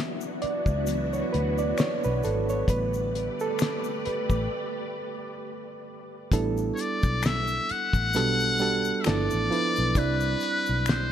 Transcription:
Already playing: E3 F#3 B3 D4 E4 F#4 E5
0.21 shaker
0.42 D5, muted fingered electric bass stroke, closed hi-hat
0.66 C#2, kick, shaker
0.86 E3 F#3 B3, closed hi-hat, shaker
1.13 C#5, shaker
1.33 D2 B4, closed hi-hat
1.58 D5, shaker
1.78 C#5, finger snap, snare, closed hi-hat, shaker
2.04 B1 B4, shaker
2.23 G#1 A4, closed hi-hat, shaker
2.49 C#5, shaker
2.68 A1 D3 G3 A3 B3 G4 B4 D5, kick, closed hi-hat, shaker
2.94 shaker
3.15 closed hi-hat
3.40 A4, shaker
3.59 finger snap, snare, closed hi-hat, shaker
3.84 shaker
4.05 B4, muted fingered electric bass stroke, closed hi-hat
4.30 A1, kick, shaker
6.32 A1 G3 B3 D4 E4 A4, kick, closed hi-hat, shaker
6.57 shaker
6.75 C#5, shaker
6.79 D5, closed hi-hat
7.03 B1, kick, shaker
7.23 E5, finger snap, snare, closed hi-hat, shaker
7.48 shaker
7.69 F#5, muted fingered electric bass stroke, closed hi-hat
7.93 A1, kick, shaker
8.13 B1 G3 B3 D4 F#4 A4, closed hi-hat, shaker
8.40 shaker
8.58 G3 B3 D4 F#4 A4, closed hi-hat, shaker
8.85 shaker
9.01 F3 E5, finger snap, shaker
9.06 G1 B3 D4 E4 A4 D5, snare, closed hi-hat
9.31 A1, shaker
9.50 F3 B3 D4 E4 B4, closed hi-hat
9.76 B1, shaker
9.95 C2 G3 C4 D4 E4 B4 D5, kick, closed hi-hat, shaker
10.20 shaker
10.40 closed hi-hat, shaker
10.66 B1, shaker
10.86 C5, finger snap, snare, closed hi-hat, shaker

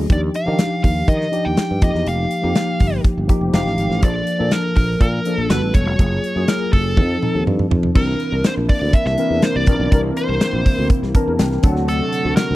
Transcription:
Already playing: F#3 A#3 F4 G#4
0.10 D#2 F3 D4 D#4 G4 D5, kick, closed hi-hat
0.34 F5, closed hi-hat
0.46 D#3 F3 D4 D#4 G4
0.59 snare, closed hi-hat
0.84 D#2 F5, kick, open hi-hat
1.08 D#3 D#5, kick, closed hi-hat
1.21 snare
1.32 F3 D4 D#4 G4, closed hi-hat
1.45 D#2 G5
1.57 snare, closed hi-hat
1.71 G2
1.81 F2 F3 A#3 D#4 G4 D#5, kick, closed hi-hat
1.95 E2, snare
2.06 F1 F5, closed hi-hat
2.31 closed hi-hat
2.42 F2 F3 A#3 D#4 G4
2.55 snare, closed hi-hat
2.80 G1, kick, open hi-hat
3.04 kick, closed hi-hat
3.18 G1
3.28 F3 A#3 D#4 G4, kick, closed hi-hat
3.41 F1
3.53 F1 F3 A3 D#4 G4 F5, snare, closed hi-hat
3.66 A1, snare
3.78 G#1, closed hi-hat
3.90 A1, snare
4.02 A#1 F3 A#3 D4 A4 D5, kick, closed hi-hat
4.27 closed hi-hat
4.39 A#2 F3 A#3 D4 A4
4.51 A#4, snare, closed hi-hat
4.75 A#1 A#4, kick, open hi-hat
5.01 A#2 A#4, kick, closed hi-hat
5.25 F3 A#3 D4 A4, closed hi-hat
5.38 A#1 A4
5.50 G1 G3 B3 F#4 A4 B4, snare, closed hi-hat
5.62 A1
5.74 E1 C#5, kick, closed hi-hat
5.87 F1
5.99 F#1 F#3 A#3 F4 G#4, kick, closed hi-hat
6.24 closed hi-hat
6.36 F#2 F#3 A#3 F4 G#4
6.48 A#4, snare, closed hi-hat
6.73 F#1 A4, kick, open hi-hat
6.97 F2 F3 C4 D#4 A4, kick, high tom
7.22 F3 C4 D#4 A4, mid tom
7.35 D#2
7.47 G2, mid tom
7.59 mid tom
7.71 F2, floor tom
7.83 floor tom
7.94 C2 C3 E3 A#3 C4 D4 E4 A#4, kick, crash
8.20 closed hi-hat
8.32 C2
8.44 C5, snare, closed hi-hat
8.57 A#1
8.69 D5, kick, open hi-hat
8.82 D2
8.93 E5, kick, closed hi-hat
9.06 C2 E5, snare
9.18 E3 C4 D4 A#4, closed hi-hat
9.30 E2
9.42 C5, snare, closed hi-hat
9.56 C2 D5
9.66 A#1 E3 C4 D4 A#4, kick, closed hi-hat
9.80 B1
9.92 C2 E3 C4 D4 A#4 D5, kick, closed hi-hat
10.17 C5, closed hi-hat
10.29 C2
10.41 snare, closed hi-hat
10.53 A#1
10.66 kick, open hi-hat
10.79 D2
10.90 kick, closed hi-hat
11.03 C2, snare
11.14 E3 C4 D4 A#4 A5, kick, closed hi-hat
11.28 E2
11.39 C2 G5, snare, closed hi-hat
11.52 snare
11.63 D2 D3 F#3 A3 C4 D4 F#4 A4 F#5, kick, closed hi-hat
11.76 snare
11.88 A4, closed hi-hat
12.12 closed hi-hat
12.25 D2
12.36 A#4, snare, closed hi-hat
12.51 D2

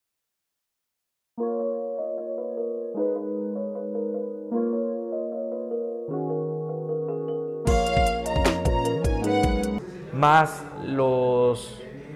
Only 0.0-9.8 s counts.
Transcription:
1.37 A#3 F4 A#4
1.42 C#5
1.59 C#5
1.99 D#5
2.18 C#5
2.38 B4
2.57 A#4
2.94 G#3 D#4 G#4
2.99 B4
3.16 B4
3.56 C#5
3.75 B4
3.95 A#4
4.14 B4
4.51 A#3 F4 A#4
4.56 C#5
4.73 C#5
5.12 D#5
5.32 C#5
5.52 B4
5.71 A#4
6.08 D#3 C#4 G#4
6.13 F#4
6.30 A#4
6.69 B4
6.89 A#4
7.08 G#4
7.28 A#4
7.65 A#1 F3 A#3 C#4 F4 A#4 F5, kick, closed hi-hat, crash
7.70 C#5
7.86 C#5, closed hi-hat
7.97 A#1, kick
8.07 closed hi-hat
8.26 D#5 A#5, closed hi-hat
8.36 F2, kick
8.45 C#5, finger snap, snare, closed hi-hat
8.65 A#2 B4 A#5, kick, closed hi-hat
8.85 A#4, closed hi-hat
8.95 F3
9.04 G#2 G#5, kick, closed hi-hat
9.22 G#3 B3 D#4 G#4 F#5, closed hi-hat
9.26 B4
9.43 B1 B4, kick, closed hi-hat
9.63 closed hi-hat
9.73 D#2

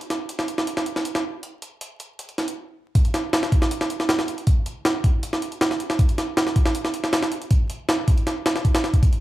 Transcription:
0.01 closed hi-hat
0.10 snare, closed hi-hat
0.29 closed hi-hat
0.39 snare
0.48 closed hi-hat
0.58 snare
0.67 closed hi-hat
0.77 snare
0.86 closed hi-hat
0.96 snare
1.05 closed hi-hat
1.15 snare
1.43 closed hi-hat
1.62 closed hi-hat
1.81 closed hi-hat
2.00 closed hi-hat
2.19 closed hi-hat
2.29 closed hi-hat
2.38 snare, closed hi-hat
2.48 closed hi-hat
2.95 kick, closed hi-hat
3.05 closed hi-hat
3.14 snare, closed hi-hat
3.33 snare, closed hi-hat
3.43 snare
3.52 kick, closed hi-hat
3.62 snare
3.71 closed hi-hat
3.81 snare
3.90 closed hi-hat
4.00 snare
4.09 snare, closed hi-hat
4.19 snare
4.28 closed hi-hat
4.38 closed hi-hat
4.47 kick, closed hi-hat
4.66 closed hi-hat
4.85 snare, closed hi-hat
5.04 kick, closed hi-hat
5.23 closed hi-hat
5.33 snare
5.42 closed hi-hat
5.52 closed hi-hat
5.61 snare, closed hi-hat
5.71 snare
5.80 closed hi-hat
5.90 snare
5.99 kick, closed hi-hat
6.09 closed hi-hat
6.18 snare, closed hi-hat
6.37 snare, closed hi-hat
6.47 snare
6.56 kick, closed hi-hat
6.66 snare
6.75 closed hi-hat
6.85 snare
6.94 closed hi-hat
7.04 snare
7.13 snare, closed hi-hat
7.23 snare
7.32 closed hi-hat
7.42 closed hi-hat
7.51 kick, closed hi-hat
7.70 closed hi-hat
7.89 snare, closed hi-hat
8.08 kick, closed hi-hat
8.18 closed hi-hat
8.27 snare, closed hi-hat
8.46 snare, closed hi-hat
8.56 snare
8.65 kick, closed hi-hat
8.75 snare, closed hi-hat
8.84 snare
8.94 kick, closed hi-hat
9.03 kick, closed hi-hat
9.13 closed hi-hat

